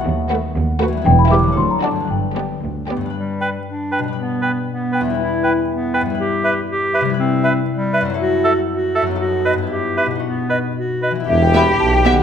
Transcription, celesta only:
X:1
M:2/4
L:1/16
Q:1/4=118
K:Bphr
V:1 name="Celesta"
f8 | [K:G] g b d'2 c' _b a2 | g4 z4 | z8 |
z8 | z8 | z8 | [K:Em] z8 |
z8 | z8 | z8 | e g b2 a g f2 |]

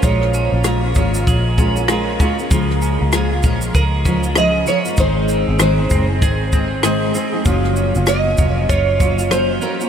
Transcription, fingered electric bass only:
X:1
M:4/4
L:1/16
Q:"Swing 16ths" 1/4=97
K:Db
V:1 name="Fingered electric bass" clef=bass
B,,,3 B,,,3 A,,,2 B,,,6 z2 | D,,3 D,,3 B,,,2 D,,6 z2 | A,,,3 A,,,3 G,,,2 A,,,6 z2 | G,,,3 G,,,3 F,,,2 G,,,6 z2 |]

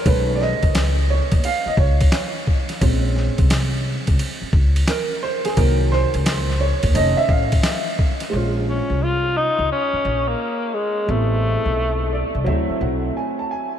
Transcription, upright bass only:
X:1
M:4/4
L:1/16
Q:"Swing 16ths" 1/4=87
K:Bbm
V:1 name="Upright bass" clef=bass
=B,,,3 ^C,,4 ^D,, z2 C,,2 z4 | B,,,3 C,,4 D,, z2 D,,2 z4 | C,,3 D,,4 E,, F,,, z =A,,,2 z4 | B,,,3 C,,4 D,, z2 B,,,2 z4 |
=A,,,3 =B,,,4 C,, =D,, z _C,,2 z4 |]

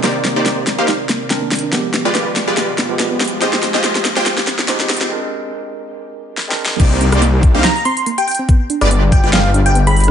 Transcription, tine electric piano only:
X:1
M:4/4
L:1/16
Q:"Swing 16ths" 1/4=142
K:Cm
V:1 name="Tine electric piano"
[E,CBd]12 [E,CDB]4 | [F,A,=B,G]8- [F,A,B,G]3 [F,A,B,G] z4 | [F,A,EG]12 [F,A,EG]4 | [A,CDB]8- [A,CDB]3 z2 [A,CDB]3 |
z16 | z16 |]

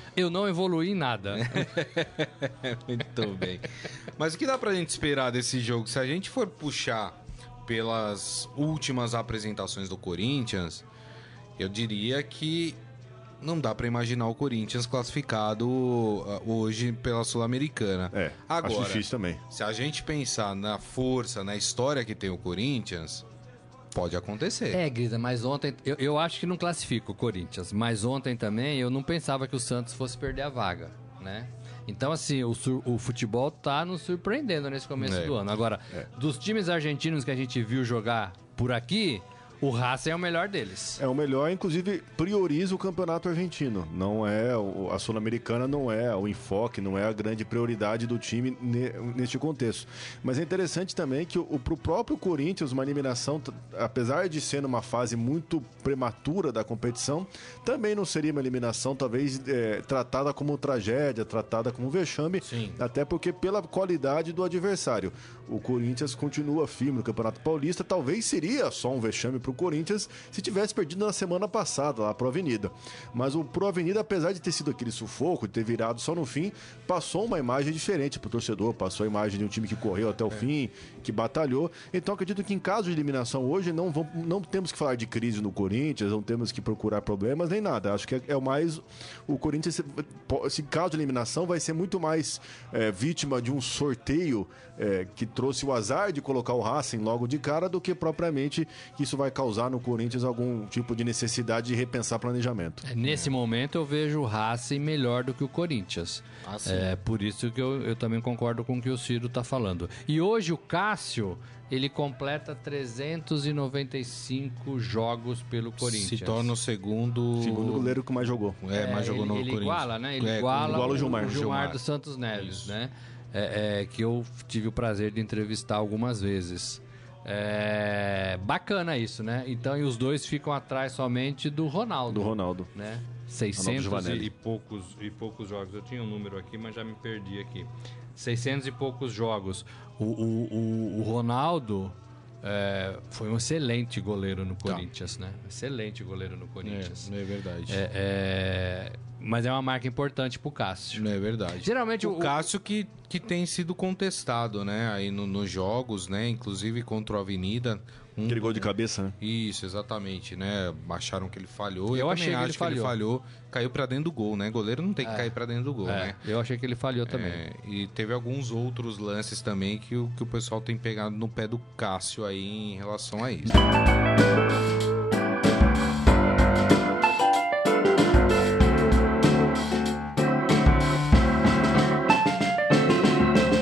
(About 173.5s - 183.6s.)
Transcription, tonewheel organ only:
X:1
M:4/4
L:1/8
Q:"Swing 16ths" 1/4=95
K:Dmix
V:1 name="Tonewheel organ"
[B,^CG]3 z2 [B,CG]2 z | [A,B,=F]3 z2 [A,B,F]2 z | [F,CE]3 z2 [F,CE]2 z | [F,CE]3 z2 [F,Ce]2 z |]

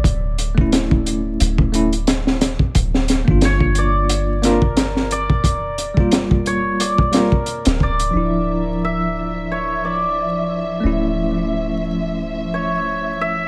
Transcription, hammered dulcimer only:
X:1
M:4/4
L:1/8
Q:"Swing 16ths" 1/4=89
K:Dm
V:1 name="Hammered dulcimer"
z8 | z2 ^c d2 B2 d- | d3 ^c d B2 d- | d2 e2 ^c d2 z |
z4 z ^c2 e |]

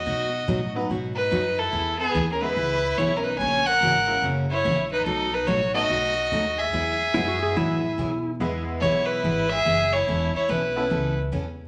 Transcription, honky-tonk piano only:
X:1
M:4/4
L:1/8
Q:"Swing" 1/4=144
K:E
V:1 name="Honky-tonk piano"
z3 [F,B,DFB] z4 | z3 [G,B,EGB] z4 | z3 [^A,CEF^A] z4 | z3 [A,B,DFA] z4 |
z2 [G,B,EFG]3 z3 | [G,B,EGB]4- [G,B,EGB] z3 | z3 [B,CEAB] z4 |]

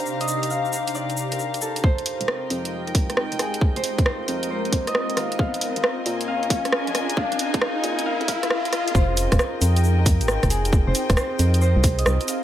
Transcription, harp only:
X:1
M:4/4
L:1/16
Q:"Swing 16ths" 1/4=135
K:Fm
V:1 name="Harp"
z e2 z f2 z2 =d2 z B2 z =A z | c2 z6 z B2 z B z A2 | z c2 z c2 z2 c2 z e2 z f z | f2 z6 f2 z6 |
f2 z2 f2 z2 f2 f2 f2 f2 | c2 z6 z B2 z B z A2 | z c2 z c2 z2 c2 z e2 z f z |]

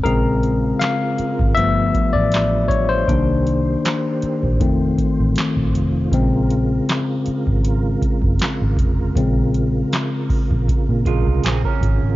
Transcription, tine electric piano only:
X:1
M:4/4
L:1/16
Q:"Swing 16ths" 1/4=79
K:Bbm
V:1 name="Tine electric piano"
B4 f4 =e3 =d3 _d c- | c6- c z8 z | z16 | z16 |]
V:2 name="Tine electric piano" clef=bass
[D,A,C]6 z2 [F,=A,=B,]2 z6 | [E,B,=D]6 z2 [E,=A,C]2 z6 | [D,A,C]6 z8 z2 | [D,A,C]2 z12 z2 |]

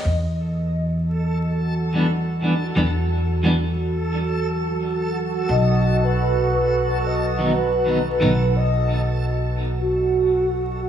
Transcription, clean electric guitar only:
X:1
M:4/4
L:1/16
Q:"Swing 16ths" 1/4=88
K:Bphr
V:1 name="Clean electric guitar"
z8 z3 [E,G,B,D] z2 [E,G,B,D] z | [E,G,B,D] z3 [E,G,B,D] z8 z3 | z8 z3 [^D,F,B,^D] z2 [D,F,B,D] z | [^D,F,B,^D] z12 z3 |]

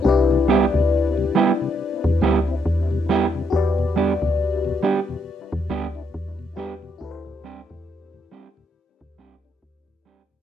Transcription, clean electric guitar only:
X:1
M:4/4
L:1/8
Q:"Swing 16ths" 1/4=69
K:Clyd
V:1 name="Clean electric guitar"
z [G,B,EG] z [G,B,EG] z [G,B,EG] z [G,B,EG] | z [G,B,DG] z [G,B,DG] z [G,B,DG] z [G,B,DG] | z [G,CDG] z [G,CDG] z [G,CDG] z [G,CDG] |]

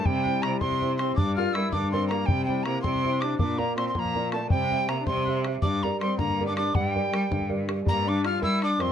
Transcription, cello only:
X:1
M:6/8
L:1/16
Q:3/8=107
K:Gdor
V:1 name="Cello" clef=bass
C,4 C,2 C,6 | G,,4 G,2 G,,6 | C,4 C,2 C,6 | B,,4 B,,2 B,,6 |
C,4 C,2 C,6 | G,,4 G,2 G,,6 | G,,4 G,2 G,,6 | G,,6 G,4 F,, z |]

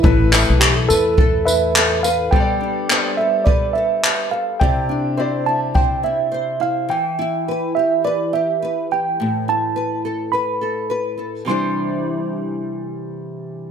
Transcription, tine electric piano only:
X:1
M:4/4
L:1/8
Q:"Swing 16ths" 1/4=105
K:C
V:1 name="Tine electric piano"
E z G A2 [Be]2 f | g3 e d e2 f | g3 a g e2 f | g3 e d e2 g- |
g a2 z b3 z | c'8 |]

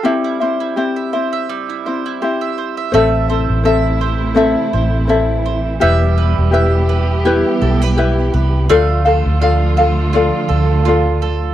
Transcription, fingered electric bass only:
X:1
M:4/4
L:1/16
Q:"Swing 16ths" 1/4=83
K:Am
V:1 name="Fingered electric bass" clef=bass
z16 | A,,,3 A,,,6 z A,,,6 | E,,,3 E,,,6 z B,,,4 C,,2 | D,,3 D,,6 z D,,6 |]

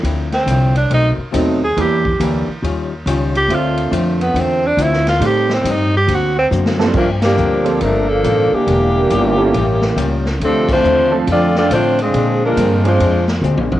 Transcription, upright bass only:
X:1
M:4/4
L:1/8
Q:"Swing" 1/4=139
K:Dm
V:1 name="Upright bass" clef=bass
D,,2 C,,2 =B,,, z ^D,,2 | E,,2 D,, z _E,,2 _D,,2 | D,,2 F,,2 E,,2 D,,2 | A,,2 G,,2 D,,2 ^F,,2 |
[K:Gm] G,,2 D,,2 G,,,2 A,,, z | =E,,,2 G,,,2 A,,,2 ^C,,2 | D,,2 E,,2 F,,2 A,,2 | B,,2 G,,2 F,,2 (3D,, B,,, _A,,, |]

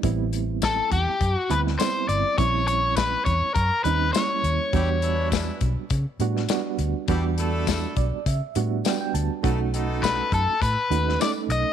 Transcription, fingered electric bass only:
X:1
M:4/4
L:1/16
Q:1/4=102
K:Edor
V:1 name="Fingered electric bass" clef=bass
A,,,6 E,, z F,, z D,,2 z2 G,,, z | ^A,,,6 E,, z F,, z ^D,,2 z2 D,, z | E,,6 B,,, z C, z A,,2 z2 D,, z | E,,6 B,,, z C, z A,,2 z2 D,, z |
B,,,6 F,, z A,, z ^D,,2 z2 B,,, z |]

